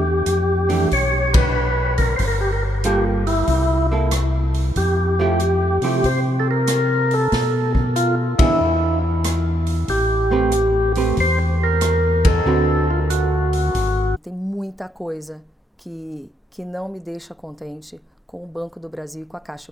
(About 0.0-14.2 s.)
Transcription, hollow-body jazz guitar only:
0.69 0.89 E3 medium
0.69 0.89 A3 medium
0.69 0.89 D4 medium
0.69 0.89 G4 medium
2.84 3.22 G3 medium
2.84 3.23 A#3 medium
2.84 3.23 F4 medium
2.84 3.23 A4 medium
3.92 4.10 A#3 medium
3.92 4.10 E4 medium
3.92 4.11 A4 medium
5.19 5.38 F3 medium
5.19 5.38 A3 medium
5.19 5.39 E4 medium
5.19 5.39 G4 medium
5.83 6.02 F3 medium
5.83 6.03 A3 medium
5.83 6.03 E4 medium
5.83 6.03 G4 medium
8.39 8.59 E3 medium
8.39 8.59 B3 medium
8.39 8.59 D4 medium
8.39 8.59 G#4 medium
10.31 10.51 A3 medium
10.31 10.51 C4 medium
10.31 10.51 G4 medium
10.31 10.51 B4 medium
10.97 11.16 A3 medium
10.97 11.16 C4 medium
10.97 11.16 G4 medium
10.97 11.16 B4 medium
12.46 12.84 D3 medium
12.46 12.85 C4 medium
12.46 12.85 F#4 medium
12.46 12.85 B4 medium

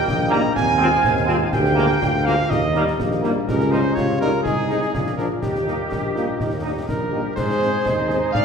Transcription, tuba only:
0.08 0.48 A#1 loud
0.57 0.97 D#2 loud
1.05 1.45 D#2 loud
1.54 1.94 D2 loud
2.02 2.42 D2 loud
2.50 2.91 D#2 loud
2.99 3.39 A#1 medium
3.48 3.88 C#2 loud
3.96 4.37 C#2 medium
4.45 4.86 C2 medium
4.94 5.30 A#1 medium
5.42 5.83 D#2 medium
5.91 6.31 A#1 medium
6.39 6.80 D#2 medium
6.89 7.29 A#1 medium
7.36 7.77 G#2 medium
7.85 8.26 D#2 medium
8.34 8.45 G#2 medium

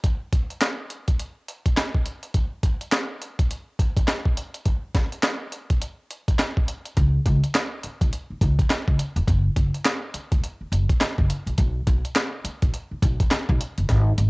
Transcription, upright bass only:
6.97 7.18 C#2 medium
7.26 7.38 C#2 loud
7.84 muted upright bass stroke soft
8.01 8.09 B1 medium
8.30 muted upright bass stroke soft
8.41 8.54 C#2 medium
8.70 muted upright bass stroke soft
8.88 8.96 C#2 medium
9.16 9.24 E1 medium
9.28 9.48 F#1 medium
9.57 9.69 F#1 medium
10.14 muted upright bass stroke soft
10.32 10.40 E1 medium
10.61 muted upright bass stroke soft
10.72 10.84 F#1 medium
11.00 muted upright bass stroke soft
11.18 11.26 F#1 medium
11.46 11.55 A#1 medium
11.58 11.79 B1 medium
11.87 12.00 B1 medium
12.44 muted upright bass stroke soft
12.62 12.70 A#1 medium
12.91 muted upright bass stroke soft
13.02 13.15 B1 loud
13.31 muted upright bass stroke soft
13.49 13.57 B1 medium
13.78 13.86 F#1 medium
13.89 14.10 G#1 loud
14.18 14.30 G#1 loud

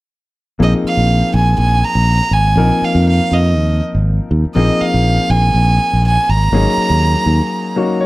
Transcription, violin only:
0.63 0.73 D#5 medium
0.87 1.32 F5 medium
1.36 1.58 G#5 medium
1.59 1.86 G#5 medium
1.84 2.35 A#5 medium
2.33 2.86 G#5 medium
2.84 3.08 F5 medium
3.09 3.35 F5 medium
3.33 3.82 D#5 medium
4.55 4.83 D#5 medium
4.82 5.32 F5 medium
5.30 6.04 G#5 medium
6.07 6.31 G#5 medium
6.30 8.02 A#5 medium

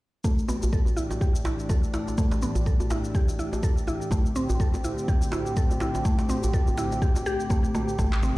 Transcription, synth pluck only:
0.24 0.37 A3 medium
0.48 0.56 B3 medium
0.73 0.80 A4 medium
0.97 1.09 E4 medium
1.21 1.34 G4 medium
1.45 1.58 E4 medium
1.70 1.77 A4 medium
1.94 2.06 E4 medium
2.18 2.30 A3 medium
2.42 2.50 B3 medium
2.67 2.74 A4 medium
2.91 3.03 E4 medium
3.15 3.27 G4 medium
3.39 3.52 E4 medium
3.63 3.71 A4 medium
3.88 4.00 E4 medium
4.12 4.24 A3 medium
4.36 4.43 C4 medium
4.60 4.67 A4 medium
4.84 4.97 E4 medium
5.08 5.21 G4 medium
5.33 5.45 E4 medium
5.57 5.64 A4 medium
5.81 5.94 E4 medium
6.05 6.18 A3 medium
6.30 6.37 C4 medium
6.54 6.61 A4 medium
6.78 6.90 E4 medium
7.02 7.14 G4 medium
7.26 7.39 G4 loud
7.51 7.64 A3 medium
7.75 7.87 A3 medium
7.99 8.11 A3 medium
8.23 8.30 C4 medium

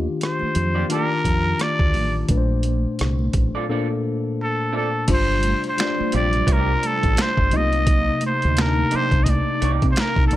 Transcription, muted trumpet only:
0.23 0.87 C5 medium
0.93 1.63 A#4 medium
1.62 2.16 D5 loud
4.42 4.73 A4 medium
4.77 5.08 A4 medium
5.13 5.62 C5 medium
5.69 6.12 C5 medium
6.16 6.54 D5 medium
6.52 6.88 A#4 medium
6.86 7.23 A4 loud
7.22 7.58 C5 medium
7.57 8.24 D#5 loud
8.26 8.63 C5 medium
8.61 8.97 A#4 loud
8.96 9.25 C5 loud
9.24 9.31 D#5 medium
9.30 9.72 D5 medium
9.91 10.01 C5 medium
10.00 10.26 A#4 medium
10.27 10.36 A4 medium

